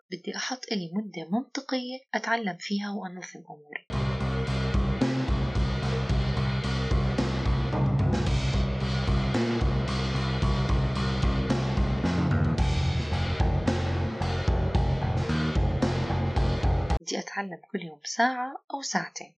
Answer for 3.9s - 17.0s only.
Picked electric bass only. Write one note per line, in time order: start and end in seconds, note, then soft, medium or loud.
3.93 4.14 C2 medium
4.21 4.41 C2 medium
4.48 4.68 C2 medium
4.74 4.95 C2 medium
5.01 5.22 C3 medium
5.28 5.49 C2 medium
5.56 5.76 C2 medium
5.82 6.03 C2 medium
6.10 6.31 C2 medium
6.37 6.58 C2 loud
6.64 6.85 C2 loud
6.91 7.12 C2 medium
7.19 7.40 C2 medium
7.46 7.66 C2 medium
7.74 7.94 C2 medium
8.00 8.21 C2 medium
8.27 8.49 C2 medium
8.54 8.76 C2 medium
8.81 9.03 C2 medium
9.08 9.30 C2 medium
9.35 9.57 A#2 medium
9.61 9.83 C2 loud
9.88 10.10 C2 medium
10.14 10.37 C2 loud
10.43 10.65 C2 medium
10.69 10.91 C2 loud
10.96 11.18 C2 medium
11.23 11.45 C2 loud
11.49 11.72 C2 medium
11.77 11.99 C2 medium
12.04 12.26 F2 medium
12.31 12.53 D#2 medium
12.59 12.97 F1 medium
13.12 13.31 F1 medium
13.40 13.59 F1 loud
13.66 14.04 F1 loud
14.21 14.40 F1 loud
14.48 14.67 F1 loud
14.75 14.94 F1 loud
15.02 15.21 F1 loud
15.29 15.48 D#2 loud
15.56 15.75 F1 loud
15.83 16.02 F1 medium
16.10 16.29 F1 loud
16.36 16.55 F1 medium
16.64 16.82 F1 loud
16.90 16.97 G#1 loud